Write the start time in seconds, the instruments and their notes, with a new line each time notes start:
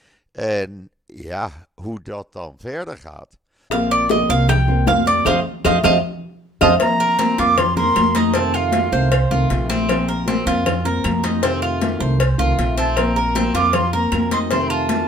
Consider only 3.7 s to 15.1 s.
Already playing: upright bass A#1
3.71 nylon-string guitar F3 A#3 C4 F4, cuban tres F5, high bongo, high conga, claves
3.90 cuban tres D5, high bongo, high conga
4.09 nylon-string guitar F3 A#3 C4 F4, cuban tres D#5, high bongo, high conga
4.29 upright bass C2, nylon-string guitar A#3 C4 F4, cuban tres F5, high bongo, high conga
4.48 cuban tres G5, high bongo, high conga, low conga, claves
4.67 nylon-string guitar A#3 C4 F4, high bongo, high conga
4.87 upright bass F2, nylon-string guitar F3 A#3 C4 F4, cuban tres F5, high bongo, low bongo, high conga, claves
5.06 cuban tres D5, high conga
5.25 upright bass F2, nylon-string guitar F3 A3 C4, cuban tres C5 D#5 F5, high bongo, low conga, claves
5.64 upright bass F2, nylon-string guitar F3 A3 C4, cuban tres C5 D#5 F5, high bongo, low conga, claves
5.84 upright bass F2, nylon-string guitar F3 A3 C4, cuban tres C5 D#5 F5, high bongo, low conga, claves
6.61 upright bass F2, nylon-string guitar F3 A3 C4, cuban tres C5 D#5 F5, flute A5, high bongo, low conga, claves
6.80 nylon-string guitar F3 A#3 C4 F4, flute A#5, cowbell, high conga, claves
7.00 cuban tres A#4, high conga
7.19 nylon-string guitar F3 A#3 C4 F4, cuban tres C4, cowbell, high conga
7.38 upright bass F2, nylon-string guitar A#3 C4 F4, cuban tres F4, flute D6, cowbell, high conga
7.57 flute C6, muted nylon-string guitar stroke, cowbell, high conga, low conga, claves
7.76 nylon-string guitar A#3 C4 F4, cuban tres A#4, flute C6, high conga, low conga
7.95 upright bass F2, nylon-string guitar F3 A#3 C4 F4, cowbell, high conga, claves
8.15 cuban tres D#4, flute A#5, cowbell, high conga
8.34 nylon-string guitar C3 D#3 A3 C4 F4, cuban tres C4, flute A5, cowbell
8.54 cuban tres F4, flute F5, high conga, claves
8.72 nylon-string guitar D#3 A3 C4 F4, cowbell, high conga
8.92 upright bass C2, nylon-string guitar D#3 A3 C4 F4, cuban tres C5, high conga
9.11 muted nylon-string guitar stroke, cowbell, high conga, claves
9.30 upright bass C2, nylon-string guitar D#3 A3 C4 F4, cuban tres F4, high conga
9.50 upright bass A#1, nylon-string guitar D#3 A3 C4 F4, cowbell, high conga
9.70 cuban tres C4, cowbell, high conga
9.89 nylon-string guitar F3 A#3 C4 F4, cowbell, high conga, claves
10.08 cuban tres A#4
10.27 nylon-string guitar F3 A#3 C4 F4, cuban tres C4, cowbell, high conga
10.46 upright bass F2, nylon-string guitar A#3 C4 F4, cuban tres F4, cowbell, high conga
10.66 muted nylon-string guitar stroke, cowbell, high conga, low conga, claves
10.85 nylon-string guitar A#3 C4 F4, cuban tres A#4, high conga
11.04 upright bass F2, nylon-string guitar F3 A#3 C4 F4, cowbell, high conga, claves
11.24 cuban tres D#4, cowbell, high conga
11.43 nylon-string guitar C3 D#3 A3 C4 F4, cuban tres C4, cowbell
11.62 cuban tres F4, high conga, claves
11.81 nylon-string guitar D#3 A3 C4 F4, cowbell, high conga
12.00 upright bass C2, nylon-string guitar D#3 A3 C4 F4, cuban tres C5, high conga
12.20 muted nylon-string guitar stroke, cowbell, high conga, claves
12.38 upright bass C2, nylon-string guitar D#3 A3 C4 F4, cuban tres F4, high conga
12.58 upright bass A#1, nylon-string guitar D#3 A3 C4 F4, cowbell, high conga
12.77 cuban tres C4, flute A5, cowbell
12.96 nylon-string guitar F3 A#3 C4 F4, flute A#5, cowbell, high conga, claves
13.16 cuban tres A#4, high conga
13.35 nylon-string guitar F3 A#3 C4 F4, cuban tres C4, cowbell, high conga
13.54 upright bass F2, nylon-string guitar A#3 C4 F4, cuban tres F4, flute D6, cowbell, high conga
13.73 flute C6, muted nylon-string guitar stroke, cowbell, high conga, low conga, claves
13.93 nylon-string guitar A#3 C4 F4, cuban tres A#4, flute A#5, high conga
14.12 upright bass F2, nylon-string guitar F3 A#3 C4 F4, cowbell, high conga, claves
14.31 cuban tres D#4, flute C6, cowbell, high conga
14.51 nylon-string guitar C3 D#3 A3 C4 F4, cuban tres C4, flute C6, cowbell, high conga
14.70 cuban tres F4, flute A5, high conga, claves
14.89 nylon-string guitar D#3 A3 C4 F4, cowbell, high conga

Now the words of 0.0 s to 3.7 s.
En ja, hoe dat dan verder gaat.